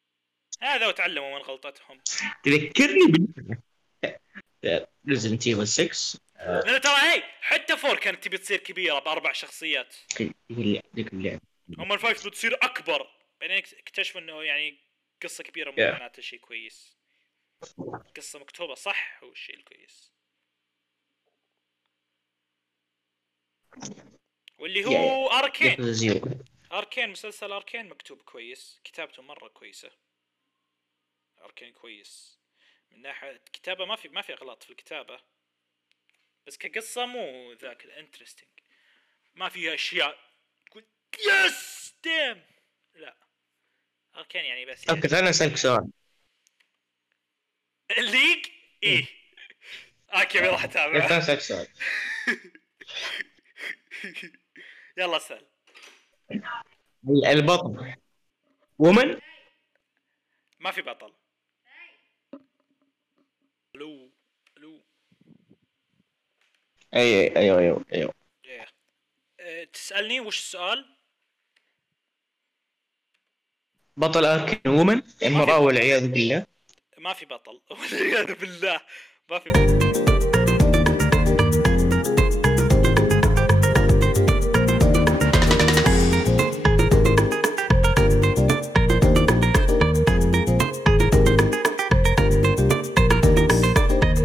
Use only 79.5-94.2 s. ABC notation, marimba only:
X:1
M:4/4
L:1/16
Q:1/4=114
K:Fdor
V:1 name="Marimba"
B2 z G z B c z d3 z2 B z B | z3 A z2 B z c z A z2 c z c | B2 z G z B c z d3 z2 B z B | A2 z c z2 A z B3 z3 c z |
B2 z d z2 B z c3 z2 B z B | A2 z c z2 A z B3 z3 c z | B2 z G z2 B z B3 z2 c z B |]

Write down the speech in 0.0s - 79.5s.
هذا وتعلموا من غلطتهم. تذكرني بال ريزنت ايفل 6 لأن ترى هي حتى four كانت تبي تصير كبيرة بأربع شخصيات. ذيك ذيك اللعبة. هم ال five بتصير أكبر. بعدين اكت- اكتشفوا إنه يعني قصة كبيرة مو. معناته شيء كويس. قصة مكتوبة صح هو الشيء الكويس. واللي هو Arcane Arcane مسلسل Arcane مكتوب كويس. كتابته مرة كويسة. Arcane كويس. من ناحية كتابة ما في ما في إغلاط في الكتابة. بس كقصة مو ذاك ال interesting. ما فيها أشياء تقول yes damn لا. Arcane يعني بس أوكي خليني أسألك سؤال. ال League؟ إيه. أوكي راح اتابع خليني أسألك سؤال؟ يلا اسأل. البطل. ومن ما في بطل. ألو ألو اي أيوه أيوه أيوه. إيه. أه، تسألني وش السؤال؟ بطل Arcane woman امرأة والعياذ بالله. ما في بطل. والعياذ بالله. ما في